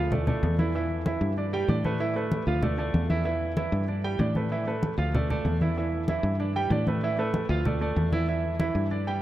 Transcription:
0.00 0.40 D2 medium
0.12 0.25 A3 medium
0.12 0.25 A4 medium
0.12 0.25 D5 medium
0.12 high conga soft
0.12 low conga medium
0.27 0.53 A3 medium
0.27 0.53 A4 medium
0.27 0.53 D5 medium
0.27 high conga soft
0.27 low conga medium
0.43 1.16 E2 medium
0.43 high conga medium
0.59 0.72 E3 medium
0.59 0.72 E4 medium
0.59 0.72 E5 medium
0.59 high conga medium
0.74 1.00 E3 medium
0.74 1.01 E4 medium
0.74 1.01 E5 medium
0.74 high conga soft
0.90 high conga soft
1.06 1.32 E3 medium
1.06 1.32 E4 medium
1.06 1.32 E5 medium
1.06 high conga loud
1.21 1.65 G2 loud
1.37 1.50 D4 medium
1.37 1.51 D5 medium
1.37 high conga soft
1.53 1.66 G3 loud
1.53 1.66 G4 medium
1.53 1.66 G5 medium
1.53 high conga soft
1.68 2.41 A2 medium
1.68 1.82 D4 medium
1.68 1.82 D5 medium
1.68 high conga medium
1.85 1.97 A3 medium
1.85 1.98 A4 medium
1.85 1.98 B4 medium
1.85 high conga medium
2.00 2.13 E3 medium
2.00 2.13 E4 medium
2.00 2.13 E5 medium
2.00 high conga soft
2.16 2.42 A3 medium
2.16 2.42 A4 medium
2.16 2.42 B4 medium
2.16 high conga soft
2.32 high conga loud
2.47 2.91 D2 medium
2.47 2.60 F3 medium
2.47 2.60 F4 medium
2.47 2.60 F5 medium
2.47 high conga soft
2.63 2.76 A3 medium
2.63 2.76 A4 medium
2.63 2.76 D5 medium
2.63 high conga soft
2.63 low conga medium
2.78 3.04 A3 medium
2.78 3.04 A4 medium
2.78 3.04 D5 medium
2.78 high conga soft
2.94 3.67 E2 loud
2.94 high conga medium
3.09 3.23 E3 medium
3.09 3.23 E4 medium
3.09 3.23 E5 medium
3.09 high conga medium
3.25 3.51 E3 medium
3.25 3.51 E4 medium
3.25 3.51 E5 medium
3.25 high conga soft
3.41 high conga soft
3.57 3.83 E3 medium
3.57 3.83 E4 medium
3.57 3.83 E5 medium
3.57 high conga medium
3.72 4.16 G2 loud
3.88 4.01 D4 medium
3.88 4.01 D5 medium
3.88 high conga soft
4.04 4.17 G3 medium
4.04 4.17 G4 medium
4.04 4.17 G5 loud
4.04 high conga soft
4.19 4.92 A2 loud
4.19 4.33 D4 medium
4.19 4.33 D5 medium
4.19 high conga medium
4.35 4.49 A3 medium
4.35 4.49 A4 medium
4.35 4.49 B4 medium
4.35 high conga medium
4.51 4.64 E3 medium
4.51 4.64 E4 medium
4.51 4.65 E5 medium
4.51 high conga soft
4.67 4.93 A3 medium
4.67 4.93 A4 medium
4.67 4.93 B4 medium
4.67 high conga soft
4.83 high conga loud
4.98 5.42 D2 medium
4.98 5.11 F3 medium
4.98 5.11 F4 medium
4.98 5.11 F5 medium
4.98 high conga soft
5.14 5.27 A3 medium
5.14 5.27 A4 medium
5.14 5.27 D5 medium
5.14 high conga soft
5.14 low conga medium
5.30 5.56 A3 medium
5.30 5.56 A4 medium
5.30 5.56 D5 medium
5.30 high conga soft
5.30 low conga medium
5.45 6.18 E2 medium
5.45 high conga medium
5.61 5.74 E3 medium
5.61 5.74 E4 medium
5.61 5.74 E5 medium
5.61 high conga medium
5.77 6.03 E3 medium
5.77 6.03 E4 medium
5.77 6.03 E5 medium
5.77 high conga soft
5.92 high conga soft
6.08 6.34 E3 medium
6.08 6.34 E4 medium
6.08 6.35 E5 medium
6.08 high conga loud
6.23 6.67 G2 loud
6.40 6.53 D4 medium
6.40 6.53 D5 medium
6.40 high conga soft
6.55 6.68 G3 medium
6.55 6.69 G4 medium
6.55 6.69 G5 medium
6.55 high conga soft
6.70 7.44 A2 loud
6.70 6.84 D4 medium
6.70 6.84 D5 medium
6.70 high conga medium
6.87 7.00 A3 medium
6.87 7.00 A4 medium
6.87 7.00 B4 medium
6.87 high conga medium
7.03 7.16 E3 medium
7.03 7.16 E4 medium
7.03 7.16 E5 medium
7.03 high conga soft
7.18 7.44 A3 medium
7.18 7.44 A4 medium
7.18 7.45 B4 medium
7.18 high conga soft
7.34 high conga loud
7.49 7.93 D2 loud
7.49 7.63 F3 medium
7.49 7.63 F4 medium
7.49 7.63 F5 medium
7.49 high conga soft
7.65 7.78 A3 medium
7.65 7.78 A4 medium
7.65 7.79 D5 medium
7.65 high conga soft
7.65 low conga medium
7.81 8.07 A3 medium
7.81 8.07 A4 medium
7.81 8.07 D5 medium
7.81 high conga soft
7.96 8.70 E2 medium
7.96 high conga medium
8.12 8.25 E3 medium
8.12 8.25 E4 medium
8.12 8.26 E5 medium
8.12 high conga medium
8.28 8.54 E3 medium
8.28 8.54 E4 medium
8.28 8.54 E5 medium
8.28 high conga soft
8.44 high conga soft
8.60 8.85 E3 medium
8.60 8.85 E4 medium
8.60 8.86 E5 medium
8.60 high conga medium
8.75 9.19 G2 medium
8.91 9.04 D4 medium
8.91 9.04 D5 medium
8.91 high conga soft
9.07 9.20 G3 medium
9.07 9.20 G4 loud
9.07 9.20 G5 medium
9.07 high conga soft

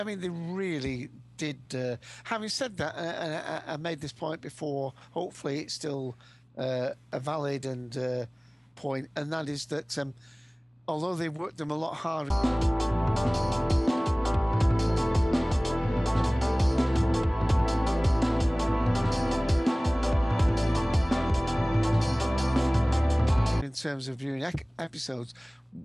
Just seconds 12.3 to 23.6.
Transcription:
12.30 13.07 A1 loud
12.30 23.62 C3 medium
12.30 13.15 G3 loud
12.30 12.80 A3 medium
12.30 23.62 B3 medium
12.30 23.62 E4 medium
12.44 13.52 E4 medium
12.44 snare loud
12.44 closed hi-hat medium
12.59 18.39 A4 medium
12.59 kick medium
12.59 closed hi-hat medium
12.80 13.88 A3 medium
12.80 closed hi-hat medium
12.90 mid tom soft
13.07 13.79 E1 medium
13.07 mid tom medium
13.16 14.24 G3 loud
13.16 closed hi-hat medium
13.25 snare soft
13.25 mid tom soft
13.34 closed hi-hat medium
13.34 tambourine medium
13.51 14.60 E4 medium
13.51 closed hi-hat medium
13.51 tambourine soft
13.70 kick loud
13.70 closed hi-hat medium
13.70 tambourine medium
13.88 14.97 A3 medium
13.88 snare loud
13.88 closed hi-hat medium
14.06 kick medium
14.06 closed hi-hat medium
14.16 14.51 A1 loud
14.25 15.32 G3 loud
14.25 closed hi-hat medium
14.34 kick medium
14.53 mid tom medium
14.60 14.99 A1 loud
14.60 15.69 E4 medium
14.60 kick loud
14.60 closed hi-hat medium
14.70 mid tom medium
14.79 closed hi-hat medium
14.79 tambourine medium
14.96 15.89 E1 loud
14.96 16.05 A3 medium
14.96 closed hi-hat medium
14.96 tambourine soft
15.15 kick loud
15.15 closed hi-hat medium
15.15 tambourine medium
15.33 16.41 G3 loud
15.33 snare loud
15.33 closed hi-hat medium
15.51 kick medium
15.51 closed hi-hat medium
15.65 closed hi-hat medium
15.70 16.77 E4 medium
15.83 mid tom soft
15.88 16.04 G1 loud
15.97 mid tom soft
16.06 16.25 A1 loud
16.06 17.14 A3 medium
16.06 closed hi-hat medium
16.15 snare soft
16.15 mid tom soft
16.24 16.95 C2 medium
16.24 closed hi-hat medium
16.41 17.85 G3 loud
16.41 closed hi-hat medium
16.41 tambourine soft
16.59 kick loud
16.59 closed hi-hat medium
16.59 tambourine medium
16.78 18.22 E4 medium
16.78 snare loud
16.78 closed hi-hat medium
16.96 17.14 C2 medium
16.96 kick medium
16.96 closed hi-hat medium
16.96 mid tom medium
17.14 17.31 E1 medium
17.14 17.50 A3 medium
17.14 closed hi-hat medium
17.23 kick medium
17.32 17.49 A1 medium
17.41 mid tom soft
17.49 18.85 A1 loud
17.49 18.58 A3 medium
17.49 kick loud
17.49 closed hi-hat medium
17.59 mid tom soft
17.68 closed hi-hat medium
17.68 tambourine medium
17.86 18.94 G3 loud
17.86 closed hi-hat medium
17.86 tambourine soft
18.04 kick loud
18.04 closed hi-hat medium
18.04 tambourine medium
18.22 19.30 E4 medium
18.22 snare loud
18.22 closed hi-hat medium
18.38 23.62 D5 medium
18.38 kick medium
18.38 closed hi-hat medium
18.59 19.67 A3 medium
18.59 closed hi-hat medium
18.68 mid tom soft
18.86 19.57 E1 medium
18.86 mid tom medium
18.95 20.02 G3 loud
18.95 closed hi-hat medium
19.04 snare soft
19.04 mid tom medium
19.12 closed hi-hat medium
19.12 tambourine medium
19.31 20.39 E4 medium
19.31 closed hi-hat medium
19.31 tambourine soft
19.49 kick loud
19.49 closed hi-hat medium
19.49 tambourine medium
19.66 20.75 A3 medium
19.66 snare loud
19.66 closed hi-hat medium
19.85 kick medium
19.85 closed hi-hat medium
19.95 20.29 A1 loud
20.03 21.11 G3 loud
20.03 closed hi-hat medium
20.13 kick medium
20.30 mid tom medium
20.39 20.77 A1 loud
20.39 21.47 E4 medium
20.39 kick loud
20.39 closed hi-hat medium
20.49 mid tom medium
20.57 closed hi-hat medium
20.57 tambourine medium
20.75 21.67 E1 loud
20.75 21.83 A3 medium
20.75 closed hi-hat medium
20.75 tambourine soft
20.94 kick loud
20.94 closed hi-hat medium
20.94 tambourine medium
21.11 22.19 G3 loud
21.11 snare loud
21.11 closed hi-hat medium
21.30 kick medium
21.34 closed hi-hat medium
21.47 22.56 E4 medium
21.47 closed hi-hat medium
21.57 mid tom soft
21.66 21.83 G1 loud
21.74 mid tom medium
21.83 22.03 A1 loud
21.83 23.28 A3 medium
21.83 closed hi-hat medium
21.92 snare soft
21.92 mid tom medium
22.01 22.74 C2 medium
22.01 closed hi-hat medium
22.01 tambourine medium
22.07 tambourine medium
22.13 tambourine soft
22.20 23.62 G3 loud
22.20 closed hi-hat medium
22.20 tambourine soft
22.38 closed hi-hat medium
22.38 tambourine medium
22.56 23.62 E4 medium
22.56 snare loud
22.56 closed hi-hat medium
22.58 closed hi-hat medium
22.61 closed hi-hat medium
22.63 closed hi-hat soft
22.74 22.94 C2 loud
22.74 closed hi-hat medium
22.74 mid tom medium
22.92 23.27 D2 medium
22.92 23.62 C4 loud
22.92 closed hi-hat medium
23.10 closed hi-hat medium
23.20 mid tom medium
23.27 23.62 A1 loud
23.27 23.62 A3 medium
23.27 kick loud
23.27 closed hi-hat medium
23.27 crash medium
23.38 mid tom medium
23.46 closed hi-hat medium
23.46 tambourine medium

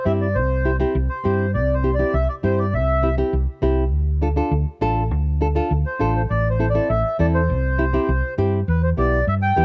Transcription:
0.05 0.37 G2 medium
0.05 0.26 C4 medium
0.05 0.26 E4 medium
0.05 0.27 G4 medium
0.05 0.12 E5 loud
0.21 0.36 D5 medium
0.35 0.83 C2 medium
0.35 0.77 C5 medium
0.65 0.70 C4 medium
0.65 0.70 E4 medium
0.65 0.70 G4 medium
0.80 0.95 C4 medium
0.80 0.96 E4 medium
0.80 0.96 G4 medium
0.95 1.07 C2 loud
1.09 1.51 C5 medium
1.24 1.56 G2 loud
1.24 1.45 C4 medium
1.24 1.45 E4 medium
1.24 1.46 G4 medium
1.54 2.02 C2 loud
1.54 1.75 D5 medium
1.74 1.94 C5 medium
1.83 1.89 C4 medium
1.83 1.89 E4 medium
1.83 1.89 G4 medium
1.94 2.15 D5 medium
1.99 2.15 C4 medium
1.99 2.15 E4 medium
1.99 2.15 G4 medium
2.14 2.26 C2 loud
2.14 2.28 E5 loud
2.29 2.35 D5 medium
2.43 2.75 G2 medium
2.43 2.64 C4 medium
2.43 2.64 E4 medium
2.43 2.65 G4 medium
2.43 2.59 C5 loud
2.59 2.74 D5 medium
2.73 3.21 C2 medium
2.73 3.15 E5 loud
3.03 3.08 C4 medium
3.03 3.08 E4 medium
3.03 3.08 G4 medium
3.18 3.33 C4 medium
3.18 3.34 E4 medium
3.18 3.34 G4 medium
3.33 3.45 C2 loud
3.62 3.92 C2 medium
3.62 3.83 C4 medium
3.62 3.83 E4 medium
3.62 3.84 G4 loud
3.92 4.40 D2 medium
4.22 4.27 D4 medium
4.22 4.27 F4 medium
4.22 4.28 A4 medium
4.36 4.52 D4 medium
4.36 4.52 F4 medium
4.36 4.53 A4 medium
4.51 4.63 D2 loud
4.81 5.11 A1 medium
4.81 5.02 D4 medium
4.81 5.03 F4 medium
4.81 5.03 A4 loud
5.11 5.59 D2 medium
5.41 5.46 D4 medium
5.41 5.46 F4 medium
5.41 5.47 A4 medium
5.55 5.71 D4 medium
5.55 5.71 F4 medium
5.55 5.72 A4 medium
5.71 5.83 D2 loud
5.86 6.13 C5 medium
5.99 6.24 A1 medium
5.99 6.21 D4 medium
5.99 6.21 F4 medium
5.99 6.21 A4 medium
6.16 6.22 C5 medium
6.30 6.78 A1 loud
6.30 6.49 D5 loud
6.50 6.68 C5 medium
6.59 6.65 C4 medium
6.59 6.65 E4 medium
6.59 6.65 A4 medium
6.70 6.88 D5 loud
6.74 6.90 C4 medium
6.74 6.90 E4 medium
6.74 6.90 A4 medium
6.89 7.02 A1 loud
6.89 7.17 E5 medium
7.19 7.51 E2 medium
7.19 7.40 C4 medium
7.19 7.40 E4 medium
7.19 7.40 A4 medium
7.19 7.26 D5 loud
7.34 8.34 C5 medium
7.50 7.97 C2 medium
7.78 7.84 C4 medium
7.78 7.84 E4 medium
7.78 7.84 G4 medium
7.93 8.09 C4 medium
7.93 8.09 E4 medium
7.93 8.09 G4 medium
8.09 8.20 C2 loud
8.38 8.62 G2 medium
8.38 8.59 C4 medium
8.38 8.59 E4 medium
8.38 8.59 G4 loud
8.68 8.92 E2 loud
8.68 8.82 B4 medium
8.83 8.90 C5 medium
8.97 9.21 B1 loud
8.97 9.18 B3 medium
8.97 9.18 E4 medium
8.97 9.19 G4 medium
8.97 9.25 D5 medium
9.27 9.51 G2 loud
9.27 9.35 E5 loud
9.42 9.65 G5 loud
9.56 9.65 E2 medium
9.56 9.62 B3 medium
9.56 9.62 E4 medium
9.56 9.62 G4 medium

